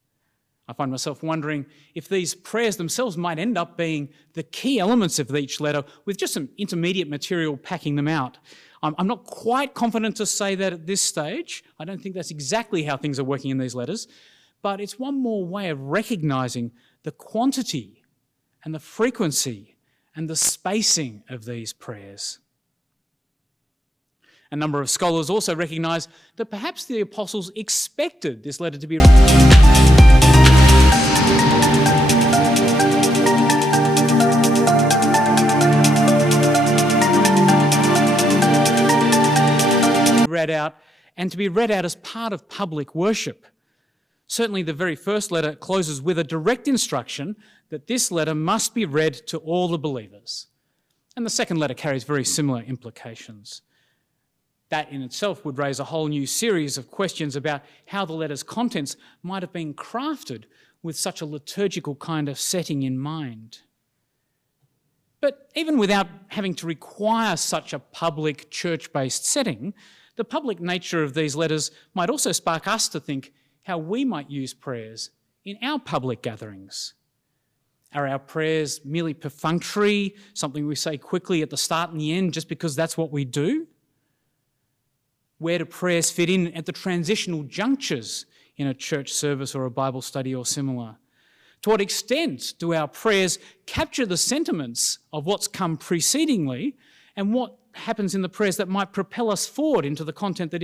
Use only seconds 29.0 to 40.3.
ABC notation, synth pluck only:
X:1
M:4/4
L:1/8
Q:1/4=128
K:Gm
V:1 name="Synth pluck"
g6 z2 | g a b a g2 f z | g2 b a g2 f z | f g a g f2 d z |
f2 b a g2 f z | g2 b a g2 f z |]